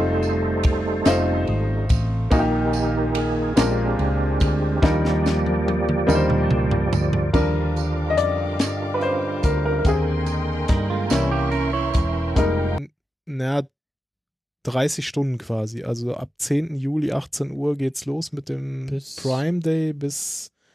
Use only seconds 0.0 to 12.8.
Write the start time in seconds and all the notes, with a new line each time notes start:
Already playing: F1 G3 A3 C4 D#4 F4 A4 C5
0.22 ride, tambourine
0.63 kick, ride
1.05 F1 A3 C4 D#4 F4 C5, snare, ride, tambourine
1.47 G#1 G3 A3 D#4, ride
1.89 A1, kick, ride, tambourine
2.31 A#1 A#2 D#3 A#3 D#4 F#4 G4, kick, ride, tambourine
2.39 G4
2.73 ride, tambourine
3.15 G#4, ride
3.56 A#1 A#2 G#3 A#3 C4 D4 F4 G4 A#4, snare, ride, tambourine
3.99 C#2, ride
4.40 D2, kick, ride, tambourine
4.82 D#2 D#3 F3 G3 A#3 D4 D#4 G4 A#4 D5, kick, snare, tambourine
5.05 snare
5.26 snare, tambourine
5.46 high tom
5.68 high tom
5.89 mid tom
6.07 D#2 G3 A#3 D4 D#4 A#4, mid tom, tambourine
6.15 C5
6.30 mid tom
6.50 C#2, mid tom
6.71 floor tom
6.92 D2, floor tom, tambourine
7.13 floor tom
7.32 D#2 D3 F3 G3 D4 F4 A#4 F5 G5 D6, kick, crash, tambourine
7.76 closed hi-hat, tambourine
8.10 D#5
8.17 F2 D5, closed hi-hat
8.59 G2, snare, closed hi-hat, tambourine
8.94 B4
9.01 C5, closed hi-hat
9.43 D2 A#4, kick, closed hi-hat, tambourine
9.65 A#4
9.79 A#4
9.84 D#2 A#3 C4 G4 G#4 D#5 G5 A#5 C6, kick, closed hi-hat, tambourine
10.26 closed hi-hat, tambourine
10.68 G2 G3 D#4, kick, snare, closed hi-hat
10.90 G#3 F4
11.08 C2 E3 G3 A#3 C#4 E4 E5 C6 C#6, snare, closed hi-hat, tambourine
11.32 A#3 G4
11.51 C#4 A#4, closed hi-hat
11.73 E4 C#5
11.94 E1, kick, closed hi-hat, tambourine
12.35 F1 F3 G3 G#3 A#3 D#4 A#4 F5 G5 A#5, kick, closed hi-hat, tambourine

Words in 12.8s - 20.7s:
Na, 30 Stunden quasi. Also ab 10. Juli, 18 Uhr geht's los mit dem Bis- Prime Day bis